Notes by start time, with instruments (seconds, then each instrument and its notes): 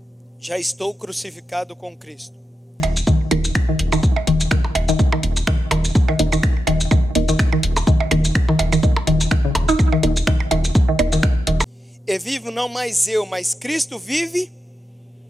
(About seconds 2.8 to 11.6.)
2.83 analog synth bass D#1, closed hi-hat, percussion blips
2.97 shaker
3.07 synth arpeggio sound D#3, kick, shaker
3.31 analog synth bass D#1, synth arpeggio sound D#3, synth stab D#4 A#4 D#5, closed hi-hat, percussion blips
3.45 shaker
3.55 finger snap, kick, shaker
3.69 synth arpeggio sound D#3
3.79 analog synth bass D#1, closed hi-hat
3.92 synth arpeggio sound D#3, percussion blips, shaker
4.03 kick, shaker
4.16 percussion blips
4.27 analog synth bass D#1, synth arpeggio sound D#3, synth stab D#4 A#4 D#5, closed hi-hat
4.41 shaker
4.51 synth arpeggio sound D#3, finger snap, kick, percussion blips, shaker
4.64 percussion blips
4.75 analog synth bass D#1, closed hi-hat, percussion blips
4.89 synth arpeggio sound D#3, shaker
4.99 synth stab D#4 A#4 D#5, kick, shaker
5.12 synth arpeggio sound D#3, percussion blips
5.23 analog synth bass D#1, closed hi-hat
5.37 shaker
5.47 synth arpeggio sound D#3, finger snap, kick, shaker
5.71 analog synth bass D#1, synth arpeggio sound D#3, closed hi-hat, percussion blips
5.85 shaker
5.95 kick, shaker
6.08 synth arpeggio sound D#3, percussion blips
6.19 analog synth bass D#1, synth stab D#4 A#4 D#5, closed hi-hat
6.32 synth arpeggio sound D#3, percussion blips, shaker
6.43 finger snap, kick, shaker
6.67 analog synth bass D#1, synth arpeggio sound D#3, closed hi-hat, percussion blips
6.81 shaker
6.91 synth arpeggio sound D#3, kick, percussion blips, shaker
7.15 analog synth bass D#1, synth stab D#4 A#4 D#5, closed hi-hat
7.29 synth arpeggio sound D#3, shaker
7.39 finger snap, kick, shaker
7.52 synth arpeggio sound D#3, percussion blips
7.63 analog synth bass D#1, closed hi-hat
7.76 percussion blips, shaker
7.87 synth arpeggio sound D#3, kick, shaker
8.00 percussion blips
8.11 analog synth bass D#1, synth arpeggio sound D#3, synth stab D#4 A#4 D#5, closed hi-hat, percussion blips
8.25 shaker
8.35 finger snap, kick, shaker
8.48 synth arpeggio sound D#3, percussion blips
8.59 analog synth bass D#1, closed hi-hat, percussion blips
8.72 synth arpeggio sound D#3, percussion blips, shaker
8.83 synth stab D#4 A#4 D#5, kick, shaker
8.96 percussion blips
9.07 analog synth bass D#1, synth arpeggio sound D#3, closed hi-hat
9.21 shaker
9.31 synth arpeggio sound D#3, finger snap, kick, percussion blips, shaker
9.45 synth arpeggio sound C#3
9.55 analog synth bass D#1, closed hi-hat, percussion blips
9.68 synth arpeggio sound D#4, shaker
9.79 kick, percussion blips, shaker
9.92 synth arpeggio sound D#3, percussion blips
10.03 analog synth bass D#1, synth stab D#4 A#4 D#5, closed hi-hat
10.17 shaker
10.27 synth arpeggio sound D#3, finger snap, kick, shaker
10.40 percussion blips
10.51 analog synth bass D#1, synth arpeggio sound D#3, closed hi-hat, percussion blips
10.65 shaker
10.75 kick, shaker
10.88 synth arpeggio sound D#3
10.99 analog synth bass D#1, synth stab D#4 A#4 D#5, closed hi-hat, percussion blips
11.12 synth arpeggio sound D#3, shaker
11.23 finger snap, kick, shaker
11.47 analog synth bass D#1, synth arpeggio sound D#3, closed hi-hat
11.60 percussion blips, shaker